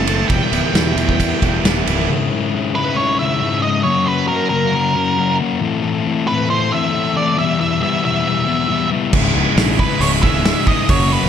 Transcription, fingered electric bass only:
0, 0, Header, 1, 2, 480
1, 0, Start_track
1, 0, Tempo, 445104
1, 321, Time_signature, 4, 2, 24, 8
1, 4638, Tempo, 439883
1, 12257, End_track
2, 0, Start_track
2, 0, Title_t, "Fingered electric bass"
2, 0, Program_c, 0, 33
2, 0, Note_on_c, 0, 30, 89
2, 248, Note_off_c, 0, 30, 0
2, 317, Note_on_c, 0, 28, 84
2, 414, Note_off_c, 0, 28, 0
2, 563, Note_on_c, 0, 25, 86
2, 658, Note_off_c, 0, 25, 0
2, 796, Note_on_c, 0, 40, 94
2, 990, Note_off_c, 0, 40, 0
2, 1036, Note_on_c, 0, 40, 80
2, 1420, Note_off_c, 0, 40, 0
2, 1533, Note_on_c, 0, 28, 82
2, 1748, Note_off_c, 0, 28, 0
2, 1769, Note_on_c, 0, 27, 92
2, 1986, Note_off_c, 0, 27, 0
2, 2019, Note_on_c, 0, 25, 81
2, 2231, Note_off_c, 0, 25, 0
2, 9914, Note_on_c, 0, 25, 99
2, 10103, Note_off_c, 0, 25, 0
2, 10149, Note_on_c, 0, 25, 108
2, 10246, Note_off_c, 0, 25, 0
2, 10381, Note_on_c, 0, 34, 95
2, 10575, Note_off_c, 0, 34, 0
2, 10859, Note_on_c, 0, 25, 106
2, 11149, Note_off_c, 0, 25, 0
2, 11226, Note_on_c, 0, 25, 99
2, 11419, Note_off_c, 0, 25, 0
2, 11831, Note_on_c, 0, 30, 107
2, 12117, Note_off_c, 0, 30, 0
2, 12204, Note_on_c, 0, 27, 96
2, 12257, Note_off_c, 0, 27, 0
2, 12257, End_track
0, 0, End_of_file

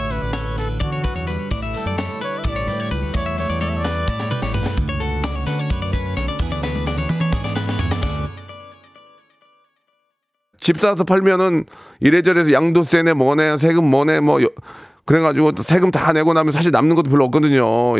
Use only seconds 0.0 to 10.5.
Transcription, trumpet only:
0, 0, Header, 1, 2, 480
1, 0, Start_track
1, 0, Key_signature, 2, "major"
1, 0, Tempo, 465116
1, 1555, Time_signature, 7, 3, 24, 8
1, 10869, End_track
2, 0, Start_track
2, 0, Title_t, "Trumpet"
2, 0, Program_c, 0, 56
2, 0, Note_on_c, 0, 73, 104
2, 115, Note_on_c, 0, 71, 87
2, 130, Note_off_c, 0, 73, 0
2, 592, Note_off_c, 0, 71, 0
2, 598, Note_on_c, 0, 69, 78
2, 705, Note_off_c, 0, 69, 0
2, 857, Note_on_c, 0, 66, 78
2, 1350, Note_off_c, 0, 66, 0
2, 1819, Note_on_c, 0, 69, 77
2, 2256, Note_off_c, 0, 69, 0
2, 2302, Note_on_c, 0, 73, 93
2, 2457, Note_on_c, 0, 76, 62
2, 2472, Note_off_c, 0, 73, 0
2, 2563, Note_on_c, 0, 74, 99
2, 2579, Note_off_c, 0, 76, 0
2, 3022, Note_off_c, 0, 74, 0
2, 3247, Note_on_c, 0, 73, 101
2, 3468, Note_off_c, 0, 73, 0
2, 3500, Note_on_c, 0, 73, 92
2, 3715, Note_off_c, 0, 73, 0
2, 3727, Note_on_c, 0, 74, 84
2, 3804, Note_on_c, 0, 76, 65
2, 3820, Note_off_c, 0, 74, 0
2, 3889, Note_on_c, 0, 74, 107
2, 3904, Note_off_c, 0, 76, 0
2, 4694, Note_off_c, 0, 74, 0
2, 10869, End_track
0, 0, End_of_file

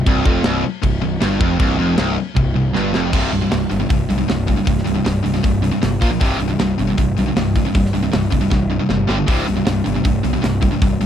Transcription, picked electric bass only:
0, 0, Header, 1, 2, 480
1, 0, Start_track
1, 0, Tempo, 383877
1, 79, Time_signature, 4, 2, 24, 8
1, 13828, End_track
2, 0, Start_track
2, 0, Title_t, "Picked electric bass"
2, 0, Program_c, 0, 34
2, 90, Note_on_c, 0, 24, 97
2, 307, Note_off_c, 0, 24, 0
2, 319, Note_on_c, 0, 29, 102
2, 541, Note_off_c, 0, 29, 0
2, 564, Note_on_c, 0, 24, 94
2, 784, Note_off_c, 0, 24, 0
2, 1048, Note_on_c, 0, 24, 85
2, 1265, Note_off_c, 0, 24, 0
2, 1286, Note_on_c, 0, 24, 82
2, 1503, Note_off_c, 0, 24, 0
2, 1518, Note_on_c, 0, 31, 102
2, 1739, Note_off_c, 0, 31, 0
2, 1768, Note_on_c, 0, 29, 94
2, 1984, Note_off_c, 0, 29, 0
2, 2001, Note_on_c, 0, 24, 96
2, 2220, Note_off_c, 0, 24, 0
2, 2250, Note_on_c, 0, 29, 94
2, 2465, Note_off_c, 0, 29, 0
2, 2488, Note_on_c, 0, 24, 95
2, 2703, Note_off_c, 0, 24, 0
2, 2966, Note_on_c, 0, 24, 78
2, 3182, Note_off_c, 0, 24, 0
2, 3214, Note_on_c, 0, 24, 78
2, 3426, Note_off_c, 0, 24, 0
2, 3458, Note_on_c, 0, 31, 94
2, 3668, Note_off_c, 0, 31, 0
2, 3691, Note_on_c, 0, 29, 95
2, 3904, Note_off_c, 0, 29, 0
2, 3919, Note_on_c, 0, 24, 87
2, 4079, Note_off_c, 0, 24, 0
2, 4167, Note_on_c, 0, 24, 82
2, 4324, Note_off_c, 0, 24, 0
2, 4409, Note_on_c, 0, 24, 83
2, 4565, Note_off_c, 0, 24, 0
2, 4642, Note_on_c, 0, 31, 80
2, 4801, Note_off_c, 0, 31, 0
2, 4883, Note_on_c, 0, 24, 89
2, 5041, Note_off_c, 0, 24, 0
2, 5137, Note_on_c, 0, 35, 83
2, 5291, Note_off_c, 0, 35, 0
2, 5374, Note_on_c, 0, 24, 90
2, 5691, Note_off_c, 0, 24, 0
2, 5845, Note_on_c, 0, 24, 96
2, 6003, Note_off_c, 0, 24, 0
2, 6089, Note_on_c, 0, 24, 85
2, 6246, Note_off_c, 0, 24, 0
2, 6322, Note_on_c, 0, 24, 89
2, 6481, Note_off_c, 0, 24, 0
2, 6563, Note_on_c, 0, 24, 80
2, 6722, Note_off_c, 0, 24, 0
2, 6804, Note_on_c, 0, 24, 92
2, 7126, Note_off_c, 0, 24, 0
2, 7288, Note_on_c, 0, 31, 88
2, 7446, Note_off_c, 0, 31, 0
2, 7534, Note_on_c, 0, 34, 84
2, 7690, Note_off_c, 0, 34, 0
2, 7769, Note_on_c, 0, 24, 91
2, 7927, Note_off_c, 0, 24, 0
2, 8006, Note_on_c, 0, 24, 84
2, 8165, Note_off_c, 0, 24, 0
2, 8249, Note_on_c, 0, 24, 87
2, 8408, Note_off_c, 0, 24, 0
2, 8494, Note_on_c, 0, 31, 87
2, 8651, Note_off_c, 0, 31, 0
2, 8729, Note_on_c, 0, 24, 88
2, 8887, Note_off_c, 0, 24, 0
2, 8975, Note_on_c, 0, 35, 82
2, 9132, Note_off_c, 0, 35, 0
2, 9207, Note_on_c, 0, 24, 92
2, 9529, Note_off_c, 0, 24, 0
2, 9692, Note_on_c, 0, 24, 92
2, 9850, Note_off_c, 0, 24, 0
2, 9946, Note_on_c, 0, 24, 84
2, 10099, Note_off_c, 0, 24, 0
2, 10175, Note_on_c, 0, 24, 85
2, 10332, Note_off_c, 0, 24, 0
2, 10412, Note_on_c, 0, 24, 81
2, 10570, Note_off_c, 0, 24, 0
2, 10648, Note_on_c, 0, 24, 92
2, 10971, Note_off_c, 0, 24, 0
2, 11125, Note_on_c, 0, 31, 85
2, 11286, Note_off_c, 0, 31, 0
2, 11360, Note_on_c, 0, 31, 82
2, 11523, Note_off_c, 0, 31, 0
2, 11607, Note_on_c, 0, 24, 90
2, 11767, Note_off_c, 0, 24, 0
2, 11853, Note_on_c, 0, 24, 84
2, 12011, Note_off_c, 0, 24, 0
2, 12090, Note_on_c, 0, 24, 88
2, 12250, Note_off_c, 0, 24, 0
2, 12335, Note_on_c, 0, 31, 78
2, 12493, Note_off_c, 0, 31, 0
2, 12566, Note_on_c, 0, 24, 87
2, 12727, Note_off_c, 0, 24, 0
2, 12807, Note_on_c, 0, 35, 81
2, 12968, Note_off_c, 0, 35, 0
2, 13050, Note_on_c, 0, 24, 89
2, 13372, Note_off_c, 0, 24, 0
2, 13535, Note_on_c, 0, 24, 88
2, 13693, Note_off_c, 0, 24, 0
2, 13768, Note_on_c, 0, 24, 88
2, 13828, Note_off_c, 0, 24, 0
2, 13828, End_track
0, 0, End_of_file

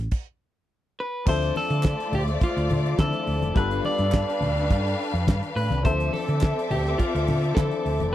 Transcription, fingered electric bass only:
0, 0, Header, 1, 2, 480
1, 0, Start_track
1, 0, Tempo, 572519
1, 1061, Time_signature, 4, 2, 24, 8
1, 6828, End_track
2, 0, Start_track
2, 0, Title_t, "Fingered electric bass"
2, 0, Program_c, 0, 33
2, 1063, Note_on_c, 0, 38, 109
2, 1258, Note_off_c, 0, 38, 0
2, 1428, Note_on_c, 0, 50, 93
2, 1624, Note_off_c, 0, 50, 0
2, 1780, Note_on_c, 0, 38, 95
2, 1977, Note_off_c, 0, 38, 0
2, 2152, Note_on_c, 0, 38, 100
2, 2243, Note_off_c, 0, 38, 0
2, 2265, Note_on_c, 0, 50, 104
2, 2459, Note_off_c, 0, 50, 0
2, 2503, Note_on_c, 0, 50, 111
2, 2606, Note_off_c, 0, 50, 0
2, 2745, Note_on_c, 0, 38, 97
2, 2848, Note_off_c, 0, 38, 0
2, 2869, Note_on_c, 0, 29, 91
2, 2961, Note_off_c, 0, 29, 0
2, 2981, Note_on_c, 0, 31, 108
2, 3177, Note_off_c, 0, 31, 0
2, 3346, Note_on_c, 0, 43, 89
2, 3543, Note_off_c, 0, 43, 0
2, 3695, Note_on_c, 0, 38, 97
2, 3945, Note_off_c, 0, 38, 0
2, 3945, Note_on_c, 0, 43, 110
2, 4140, Note_off_c, 0, 43, 0
2, 4306, Note_on_c, 0, 41, 106
2, 4399, Note_off_c, 0, 41, 0
2, 4425, Note_on_c, 0, 43, 109
2, 4527, Note_off_c, 0, 43, 0
2, 4660, Note_on_c, 0, 45, 97
2, 4765, Note_off_c, 0, 45, 0
2, 4783, Note_on_c, 0, 36, 112
2, 4878, Note_off_c, 0, 36, 0
2, 4901, Note_on_c, 0, 38, 112
2, 5097, Note_off_c, 0, 38, 0
2, 5270, Note_on_c, 0, 50, 113
2, 5465, Note_off_c, 0, 50, 0
2, 5620, Note_on_c, 0, 38, 86
2, 5817, Note_off_c, 0, 38, 0
2, 5993, Note_on_c, 0, 38, 109
2, 6084, Note_off_c, 0, 38, 0
2, 6108, Note_on_c, 0, 50, 115
2, 6301, Note_off_c, 0, 50, 0
2, 6347, Note_on_c, 0, 50, 106
2, 6449, Note_off_c, 0, 50, 0
2, 6586, Note_on_c, 0, 38, 99
2, 6689, Note_off_c, 0, 38, 0
2, 6717, Note_on_c, 0, 29, 115
2, 6825, Note_off_c, 0, 29, 0
2, 6828, End_track
0, 0, End_of_file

